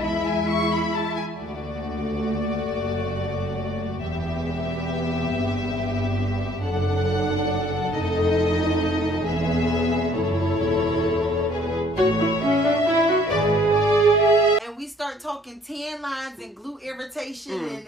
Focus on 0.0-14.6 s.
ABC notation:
X:1
M:3/4
L:1/8
Q:1/4=136
K:E
V:1 name="Violin section"
b g c' b a g | [K:D] d6- | d6 | e6- |
e6 | [K:A] f6 | _e6 | e4 c2- |
c4 B z | c z4 z | d z4 z |]
V:2 name="Violin section"
e4- e z | [K:D] F6- | F6 | G6- |
G6 | [K:A] A6- | A6 | G4 A2- |
A4 G z | c2 e4 | B2 d2 e2 |]
V:3 name="Viola section"
G,4- G, z | [K:D] A,6- | A,6 | B,6- |
B,6 | [K:A] D6 | _E6 | B,4 E2- |
E4- E z | F E C D E F | G6 |]
V:4 name="Cello section" clef=bass
E4- E z | [K:D] D,,6 | F,,6 | E,,6 |
G,,6 | [K:A] F,,6 | =F,,6 | E,,4 F,,2 |
E,,4- E,, z | A,,2 z4 | G,,2 z4 |]
V:5 name="Double bass section" clef=bass
E,,4- E,, z | [K:D] D,,6 | F,,,6 | E,,,6 |
G,,,6 | [K:A] F,,,6 | =F,,,6 | E,,,4 F,,,2 |
E,,,4- E,,, z | A,,,2 z4 | G,,,2 z4 |]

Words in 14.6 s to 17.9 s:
and we start talking tan lines and glue irritation Mm.